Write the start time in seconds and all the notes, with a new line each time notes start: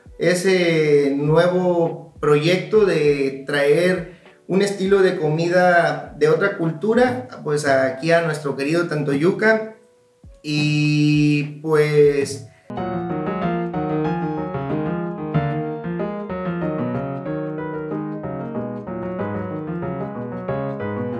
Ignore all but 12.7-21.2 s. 12.77 A#2 F#3 F#5
12.93 F3
13.09 D#3 F#3
13.26 F#3 G#3
13.41 F3 A#3 F5
13.74 D#3 F#3 F#5
13.89 D#3
14.04 F3 G#5
14.22 D#3
14.37 F#3
14.54 C#3
14.69 D#3 G#3
14.86 F3
15.18 D#3
15.34 D3 A#3 F5
15.51 D#3
15.84 F3
15.99 G#3
16.29 F#3
16.45 F3
16.61 D#3 F#3 D#5
16.78 B2
16.94 C#3
17.26 D#3 C#5
17.58 B4
17.74 A#4
17.91 D#3 G#3 D#4
18.23 C#3 F#3
18.39 A#3
18.55 B2 G#3
18.87 A#2 F#3
19.03 F#3
19.19 G#2 G#3 B4
19.34 F#3
19.50 D#3
19.67 F3
19.82 C#3 F#3
20.00 G#3
20.15 B2
20.32 F#3
20.48 C#3 G#3 C#5
20.80 G#2 B4
20.97 B2
21.13 A#2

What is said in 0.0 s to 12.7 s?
ese nuevo proyecto de traer un estilo de comida de otra cultura, pues aquí a nuestro querido Tantoyuca. Y pues